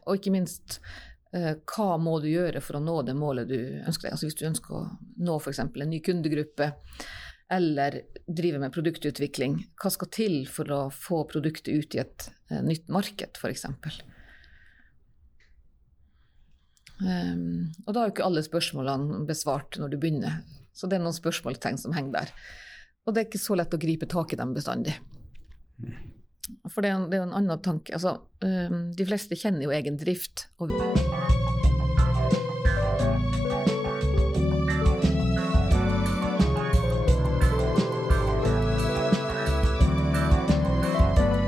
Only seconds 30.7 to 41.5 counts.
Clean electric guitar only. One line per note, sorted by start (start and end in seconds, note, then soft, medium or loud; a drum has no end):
30.80 30.92 F#3 soft
30.80 30.91 B3 soft
30.80 30.91 D4 soft
30.80 30.91 F#4 soft
30.96 muted clean electric guitar stroke soft
31.12 31.28 G#3 medium
31.12 31.29 C4 medium
31.12 31.29 F4 medium
31.12 31.29 G#4 medium
31.29 muted clean electric guitar stroke soft
31.47 muted clean electric guitar stroke soft
31.63 muted clean electric guitar stroke soft
31.80 muted clean electric guitar stroke soft
31.97 32.09 G3 medium
31.97 32.09 B3 medium
31.97 32.10 E4 medium
31.97 32.10 A4 medium
32.15 32.27 G3 soft
32.15 32.27 B3 soft
32.15 32.27 E4 soft
32.15 32.26 G4 soft
32.33 muted clean electric guitar stroke soft
32.49 muted clean electric guitar stroke soft
32.65 32.77 G3 medium
32.65 32.77 B3 medium
32.65 32.77 E4 medium
32.65 32.78 G4 medium
32.82 32.95 G3 soft
32.82 32.94 B3 medium
32.82 32.94 E4 medium
32.82 32.94 G4 medium
32.98 33.14 E3 medium
32.98 33.14 A3 medium
32.98 33.14 C#4 medium
32.98 33.14 G4 medium
33.33 muted clean electric guitar stroke soft
33.50 33.63 E3 soft
33.50 33.63 A3 medium
33.50 33.62 C#4 soft
33.50 33.62 G4 soft
33.67 muted clean electric guitar stroke soft
33.84 34.00 E3 medium
33.84 34.00 A3 medium
33.84 33.99 C#4 medium
33.84 33.99 G4 medium
34.01 muted clean electric guitar stroke soft
34.17 muted clean electric guitar stroke soft
34.34 muted clean electric guitar stroke soft
34.51 muted clean electric guitar stroke soft
34.68 34.80 F#3 medium
34.68 34.80 C4 medium
34.68 34.81 D4 medium
34.68 34.81 A4 medium
34.84 34.98 F#3 soft
34.84 34.98 C4 soft
34.84 34.97 D4 soft
34.84 34.97 F#4 medium
35.02 muted clean electric guitar stroke soft
35.19 muted clean electric guitar stroke soft
35.36 35.48 F#3 medium
35.36 35.49 C4 medium
35.36 35.49 D4 medium
35.36 35.50 F#4 medium
35.54 35.67 F#3 soft
35.54 35.66 C4 soft
35.54 35.66 D4 soft
35.54 35.66 F#4 medium
35.70 35.85 F#3 medium
35.70 35.86 B3 medium
35.70 35.86 D4 medium
35.70 35.86 F#4 medium
35.87 muted clean electric guitar stroke soft
36.06 muted clean electric guitar stroke soft
36.22 36.34 F#3 soft
36.22 36.34 B3 soft
36.22 36.34 D4 soft
36.22 36.34 F#4 soft
36.39 muted clean electric guitar stroke soft
36.56 36.72 G#3 medium
36.56 36.71 C4 medium
36.56 36.71 F4 medium
36.56 36.71 G#4 medium
36.91 muted clean electric guitar stroke soft
37.08 muted clean electric guitar stroke soft
37.25 muted clean electric guitar stroke soft
37.41 37.53 G3 medium
37.41 37.53 B3 medium
37.41 37.54 E4 medium
37.41 37.54 A4 medium
37.58 37.71 G3 soft
37.58 37.70 B3 soft
37.58 37.70 E4 soft
37.58 37.70 G4 medium
37.75 muted clean electric guitar stroke soft
37.93 muted clean electric guitar stroke soft
38.10 38.21 G3 medium
38.10 38.21 B3 medium
38.10 38.22 E4 medium
38.10 38.22 G4 medium
38.26 38.39 G3 soft
38.26 38.39 B3 soft
38.26 38.39 E4 soft
38.26 38.38 G4 soft
38.43 38.58 E3 medium
38.43 38.58 A3 medium
38.43 38.59 C#4 medium
38.43 38.59 G4 medium
38.77 muted clean electric guitar stroke soft
38.95 39.07 E3 soft
38.95 39.07 A3 medium
38.95 39.07 C#4 medium
38.95 39.06 G4 medium
39.12 muted clean electric guitar stroke soft
39.29 39.45 E3 medium
39.29 39.46 A3 medium
39.29 39.47 C#4 medium
39.29 39.47 G4 medium
39.47 muted clean electric guitar stroke soft
39.64 muted clean electric guitar stroke medium
39.80 muted clean electric guitar stroke soft
39.97 muted clean electric guitar stroke soft
40.14 40.26 F#3 medium
40.14 40.26 C4 medium
40.14 40.26 D4 medium
40.14 40.26 A4 medium
40.31 40.43 F#3 soft
40.31 40.43 C4 soft
40.31 40.43 D4 medium
40.31 40.43 F#4 medium
40.48 muted clean electric guitar stroke soft
40.66 muted clean electric guitar stroke soft
40.82 40.94 F#3 medium
40.82 40.94 C4 medium
40.82 40.94 D4 medium
40.82 40.95 F#4 medium
41.00 41.12 F#3 soft
41.00 41.12 C4 soft
41.00 41.12 D4 soft
41.00 41.11 F#4 medium
41.17 41.31 F#3 medium
41.17 41.31 B3 medium
41.17 41.32 D4 medium
41.17 41.32 F#4 medium